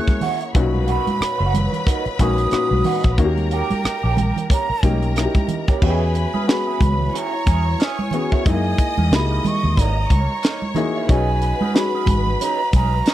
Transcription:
Already playing: A#3 C#4 E4 G#4 C#5 C#6 F#6
0.07 muted clean electric guitar stroke, kick, closed hi-hat, high conga
0.21 A#3 E4 F#4, open hi-hat, muted conga, low conga
0.41 muted clean electric guitar stroke, closed hi-hat
0.55 B1 A#2 C#4 D#4 F#4 B4 B5, kick, closed hi-hat
0.74 high conga
0.87 A#3 D#4 F#4 B5, closed hi-hat, muted conga
1.07 muted fingered electric bass stroke, closed hi-hat, high conga
1.19 C#5, muted clean electric guitar stroke, muted fingered electric bass stroke, cross-stick, closed hi-hat, muted conga
1.39 F#1 A#3 D#4 F#4
1.53 muted clean electric guitar stroke, closed hi-hat, high conga, low conga
1.72 muted clean electric guitar stroke, closed hi-hat, low conga
1.86 A#3 D#4 F#4, kick, closed hi-hat
2.05 muted clean electric guitar stroke, muted fingered electric bass stroke, closed hi-hat
2.19 A#1 A#3 C#4 D#4 F#4 G#4 D#6, kick, cross-stick, closed hi-hat, muted conga, high conga
2.38 muted clean electric guitar stroke, closed hi-hat
2.51 A#2 C#4 D#4 F#4, muted clean electric guitar stroke, muted fingered electric bass stroke, cross-stick, closed hi-hat, muted conga
2.71 B1, muted clean electric guitar stroke, high conga
2.84 A#3 D#4 F#4, open hi-hat, low conga
3.04 A#1, muted clean electric guitar stroke, kick, closed hi-hat
3.18 D#2 A#3 C#4 D#4 F#4 A#4 A#5, kick, closed hi-hat
3.25 G4
3.37 closed hi-hat, high conga
3.51 A#3 C#4 G4, closed hi-hat
3.55 G5
3.70 muted fingered electric bass stroke, closed hi-hat, high conga
3.84 muted clean electric guitar stroke, muted fingered electric bass stroke, cross-stick, closed hi-hat, muted conga
4.03 A#1 A#3 C#4 G4
4.17 muted clean electric guitar stroke, closed hi-hat, muted conga, high conga, low conga
4.36 muted clean electric guitar stroke, closed hi-hat, low conga
4.50 A#3 C#4 G4 A#4 A#5, kick, closed hi-hat, muted conga
4.69 muted clean electric guitar stroke, muted fingered electric bass stroke
4.83 B1 A#3 C#4 D#4 G4 A#4 D#5 G5, kick, closed hi-hat, muted conga, high conga
5.02 muted clean electric guitar stroke, closed hi-hat
5.16 A#3 C#4 D#4 E4, muted clean electric guitar stroke, cross-stick, closed hi-hat, muted conga
5.25 G4
5.35 muted clean electric guitar stroke, kick, closed hi-hat, high conga
5.48 closed hi-hat, muted conga, low conga
5.68 A#3 C#4 G4, kick, closed hi-hat
5.81 E2 B3 C#4 E4 F#4 G4 G#4 B4 G#5 B5, kick, crash, muted conga
5.90 G#4
6.14 E5, muted clean electric guitar stroke, closed hi-hat
6.34 C#4 E4 G#4, high conga
6.40 G#5
6.47 B3 C#4 F#4 G#4, muted clean electric guitar stroke, snare, closed hi-hat
6.51 B5
6.67 C#4 E4 G#4
6.81 C#2 C#5, muted clean electric guitar stroke, kick, closed hi-hat, muted conga, high conga, low conga
6.99 muted clean electric guitar stroke, low conga
7.07 E4
7.13 C#4 E4 G#4 C#5 C#6, closed hi-hat, muted conga
7.18 A#5
7.34 muted clean electric guitar stroke
7.46 E2 C#4 E4 G#4, kick, closed hi-hat, muted conga, high conga
7.66 muted clean electric guitar stroke
7.78 C#4 E4 G#4, snare, closed hi-hat, muted conga
7.84 G#5
7.99 high conga
8.11 B3 C#4 F#4 G#4, muted clean electric guitar stroke, closed hi-hat, muted conga, low conga
8.31 C#4 E4 A#4, kick
8.45 F#2 E3 G#3 A#3 D#4 E4 G#4 D#5 D#6, kick, closed hi-hat, muted conga
8.50 A#3 G#5
8.78 muted clean electric guitar stroke, kick, closed hi-hat
8.97 E2 E3 A#3 D#4, high conga
9.11 C#2 A#3 D#4 E4 G4 B5, snare, closed hi-hat, muted conga
9.20 G#4
9.30 E3 A#3 D#4
9.45 C#6, muted clean electric guitar stroke, closed hi-hat, muted conga, high conga, low conga
9.63 D#2, muted clean electric guitar stroke, low conga
9.77 G#1 E3 A#3 D#4 C#5 A#5, kick, closed hi-hat, muted conga
9.97 muted clean electric guitar stroke
10.10 C#2 E3 A#3 D#4 C#5 C#6, kick, closed hi-hat, muted conga, high conga
10.30 muted clean electric guitar stroke
10.43 E3 A#3 D#4, snare, closed hi-hat
10.62 high conga
10.75 A#3 D#4 E4 G#4, muted clean electric guitar stroke, closed hi-hat, muted conga, low conga
10.96 E3 A#3 E4
11.08 B1 C#4 D#4 F#4 G#4 B4 G#5 B5, kick, closed hi-hat
11.42 muted clean electric guitar stroke, closed hi-hat
11.54 F#5
11.61 C#4 D#4 G#4, high conga
11.74 C#4 D#4 F#4 G#4 B5, snare, closed hi-hat, muted conga
11.95 C#4 D#4 G#4
12.06 G#1, muted clean electric guitar stroke, kick, closed hi-hat, muted conga, high conga, low conga
12.25 muted clean electric guitar stroke, low conga
12.40 C#4 D#4 G#4 A#5, closed hi-hat, muted conga
12.60 muted clean electric guitar stroke
12.73 B1 C#4 D#4 G#4 A#5, kick, closed hi-hat, muted conga, high conga
12.94 muted clean electric guitar stroke
13.06 C#4 D#4 G#4 C#5 C#6, snare, closed hi-hat, muted conga

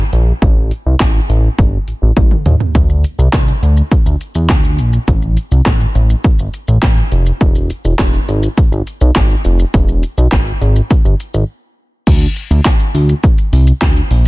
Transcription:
0.13 A#1, closed hi-hat
0.42 A1, kick, closed hi-hat
0.71 closed hi-hat
0.86 C2
1.00 A1, kick, snare, clap, closed hi-hat
1.29 A1, closed hi-hat
1.58 G1, kick, closed hi-hat
1.87 A1, closed hi-hat
2.02 A1
2.16 A1, kick, closed hi-hat, high tom
2.31 mid tom
2.46 D#2, closed hi-hat, mid tom
2.60 floor tom
2.75 D2, kick, closed hi-hat, shaker
2.89 shaker
3.04 closed hi-hat, shaker
3.19 C2, shaker
3.33 C2, kick, snare, clap, closed hi-hat, shaker
3.48 shaker
3.62 D2, closed hi-hat, shaker
3.77 shaker
3.91 kick, closed hi-hat, shaker
4.06 D2, shaker
4.21 closed hi-hat, shaker
4.35 E2, shaker
4.49 D2, kick, snare, clap, closed hi-hat, shaker
4.64 shaker
4.79 A#1, closed hi-hat, shaker
4.93 shaker
5.08 A1, kick, closed hi-hat, shaker
5.22 shaker
5.37 closed hi-hat, shaker
5.51 C2, shaker
5.66 A1, kick, snare, clap, closed hi-hat, shaker
5.80 shaker
5.95 A1, closed hi-hat, shaker
6.10 shaker
6.24 kick, closed hi-hat, shaker
6.39 G1, shaker
6.54 closed hi-hat, shaker
6.68 A1, shaker
6.83 A1, kick, snare, clap, closed hi-hat, shaker
6.97 shaker
7.12 F1, closed hi-hat, shaker
7.26 shaker
7.41 E1, kick, closed hi-hat, shaker
7.55 shaker
7.70 closed hi-hat, shaker
7.85 E1, shaker
7.99 E1, kick, snare, clap, closed hi-hat, shaker
8.13 shaker
8.28 G#1, closed hi-hat, shaker
8.43 shaker
8.58 kick, closed hi-hat, shaker
8.72 G#1, shaker
8.87 closed hi-hat, shaker
9.01 B1, shaker
9.16 G#1, kick, snare, clap, closed hi-hat, shaker
9.30 shaker
9.45 F1, closed hi-hat, shaker
9.59 shaker
9.74 E1, kick, closed hi-hat, shaker
9.88 shaker
10.03 closed hi-hat, shaker
10.18 B1, shaker
10.32 G#1, kick, snare, clap, closed hi-hat, shaker
10.47 shaker
10.61 G#1, closed hi-hat, shaker
10.76 shaker
10.91 kick, closed hi-hat, shaker
11.05 G1, shaker
11.20 closed hi-hat, shaker
11.34 G#1, shaker
12.07 D2, kick, closed hi-hat, crash, shaker
12.21 closed hi-hat, shaker
12.36 open hi-hat, shaker
12.51 D2, closed hi-hat, shaker
12.65 kick, snare, clap, closed hi-hat, shaker
12.80 closed hi-hat, shaker
12.94 D2, open hi-hat, shaker
13.09 closed hi-hat, shaker
13.23 kick, closed hi-hat, shaker
13.38 closed hi-hat, shaker
13.53 C2, open hi-hat, shaker
13.67 closed hi-hat, shaker
13.82 D2, kick, snare, clap, closed hi-hat, shaker
13.96 closed hi-hat, shaker
14.11 A#1, open hi-hat, shaker

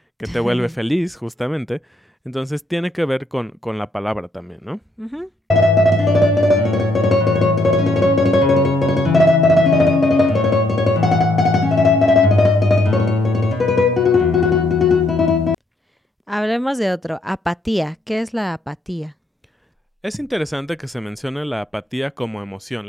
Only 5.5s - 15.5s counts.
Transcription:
Already playing: G#2 E3
5.56 E5
5.62 E5
5.77 E5
5.86 E5
5.92 E5
5.99 D4
6.07 D5
6.15 D5
6.22 D5
6.37 D5
6.43 D5
6.50 D5
6.57 A2
6.65 C#5
6.73 C#5
6.80 C#5
6.95 C#5
7.04 C#5
7.11 C#5
7.20 E3
7.27 C#5
7.35 C#5
7.41 C#5
7.57 C#5
7.65 C#5
7.73 C#5
7.79 C#4
7.86 C#5
7.96 C#5
8.02 C#5
8.18 C#5
8.25 C#5
8.33 C#5
8.42 C#3
8.49 C#5
8.56 C#5
8.65 C#5
8.82 C#5
8.88 C#5
8.97 C#5
9.05 E3
9.15 E5
9.20 E5
9.27 E5
9.43 E5
9.50 E5
9.57 E5
9.66 C#4
9.73 D#5
9.80 D#5
9.87 D#5
10.02 D#5
10.11 D#5
10.19 D#5
10.28 A2
10.35 C#5
10.44 C#5
10.52 C#5
10.69 C#5
10.78 C#5
10.86 C#5
10.96 E3
11.03 F#5
11.11 F#5
11.20 F#5
11.38 F#5
11.45 F#5
11.54 F#5
11.62 C#4
11.71 E5
11.77 E5
11.85 E5
12.01 E5
12.08 E5
12.16 E5
12.23 G#2
12.31 D#5
12.38 D#5
12.45 D#5
12.62 D#5
12.71 D#5
12.77 D#5
12.85 A2
12.93 C#5
13.00 C#5
13.07 C#5
13.25 C#5
13.35 C#5
13.42 C#5
13.51 B2
13.60 B4
13.68 B4
13.78 B4
13.96 F#4
14.05 F#4
14.14 F#4
14.20 E2
14.34 F#4
14.43 F#4
14.52 F#4
14.71 F#4
14.81 F#4
14.91 F#4
15.09 E4
15.19 E4
15.28 E4
15.46 E4

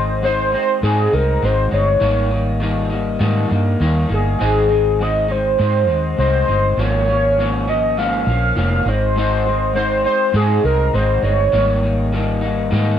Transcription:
Already playing: G#1 G#3 C4 D#4 C5
0.22 G#2 G#3 C4 D#4 C5
0.52 G#3 C4 D#4 C5
0.82 G#2 G#3 C4 D#4 G#4
1.13 C2 G#3 C4 D#4 A#4
1.42 G#1 G#2 G#3 C4 D#4 C5
1.71 G1 G#3 C4 D#4 C#5
2.00 G#1 D#3 G3 A#3 D#4
2.31 G3 A#3 D#4
2.60 D#3 G3 A#3 D#4
2.90 G3 A#3 D#4
3.19 G#2 D#3 G3 A#3 D#4
3.48 G2 G3 A#3 D#4
3.80 D#2 D#3 G3 A#3 D#4
4.09 G1 G3 A#3 D#4
4.14 G#4
4.39 G#1 G#2 G#3 C4 D#4
4.69 G#3 C4 D#4
4.99 G#2 G#3 C4 D#4 D#5
5.28 G#3 C4 D#4 C5
5.59 G#2 G#3 C4 D#4
5.87 D#2 G#3 C4 D#4
6.17 C2 G#2 G#3 C4 D#4 C5
6.48 G1 G#3 C4 D#4
6.77 G#1 G#2 F3 A#3 C#4 C#5
7.08 F3 A#3 C#4
7.38 G#2 F3 A#3 C#4
7.67 F3 A#3 C#4 D#5
7.97 G#2 F3 A#3 C#4 F5
8.26 A#1 F3 A#3 C#4
8.55 F1 G#2 F3 A#3 C#4
8.86 G#1 G#3 C4 D#4 C5
9.16 G#2 G#3 C4 D#4
9.45 G#3 C4 D#4
9.73 G#2 G#3 C4 D#4 C5
10.04 G#3 C4 D#4 C5
10.33 G#2 G#3 C4 D#4 G#4
10.64 C2 G#3 C4 D#4 A#4
10.93 G#1 G#2 G#3 C4 D#4 C5
11.23 G1 G#3 C4 D#4 C#5
11.52 G#1 D#3 G3 A#3 D#4
11.82 G3 A#3 D#4
12.13 D#3 G3 A#3 D#4
12.41 G3 A#3 D#4
12.71 G#2 D#3 G3 A#3 D#4

